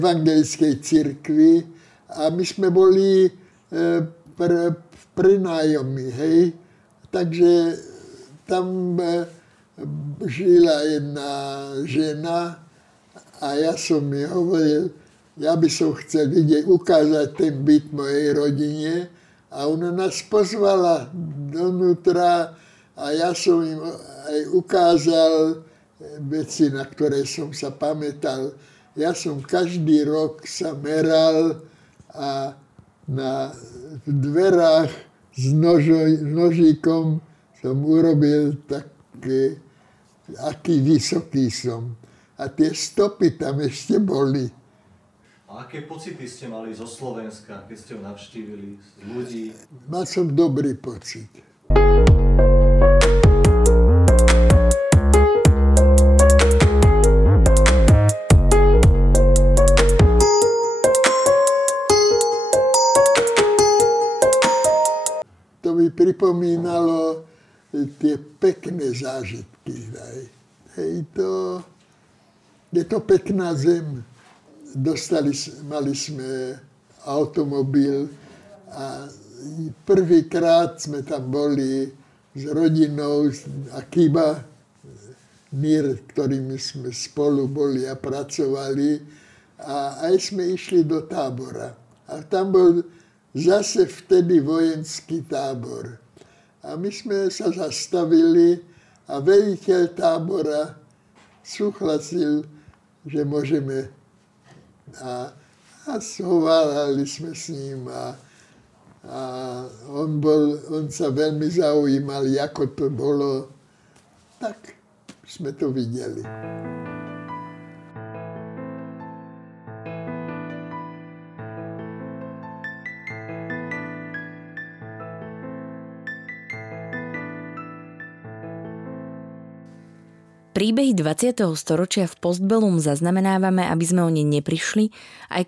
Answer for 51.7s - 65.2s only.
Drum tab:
HH |----------------|x-x---xx--x-x-x-|x--x--x-x-xx-x--|x-x---xx--x-x-x-|
CP |------------x---|--------x-------|------------x-x-|--------x-------|
BD |---o----------o-|o---------o---o-|---o----------o-|o---------o---o-|

HH |x--x--x-x-xx-x--|x-x---xx--x-x-x-|x--x--x-x-xx-x--|x-x---xx--x-x-x-|
CP |------------x---|--------x-------|------------x-x-|--------x-------|
BD |---o----------o-|----------------|----------------|----------------|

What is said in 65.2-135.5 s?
To mi pripomínalo tie pekné zážitky. Hej, hej to, je to pekná zem. Dostali, mali sme automobil a prvýkrát sme tam boli s rodinou Akiba, mír, ktorými sme spolu boli a pracovali. A aj sme išli do tábora. A tam bol zase vtedy vojenský tábor. A my sme sa zastavili a veliteľ tábora súhlasil, že môžeme. A, a hovárali sme s ním a, a on, bol, on sa veľmi zaujímal, ako to bolo. Tak sme to videli. Príbehy 20. storočia v Postbellum zaznamenávame, aby sme o ne neprišli, aj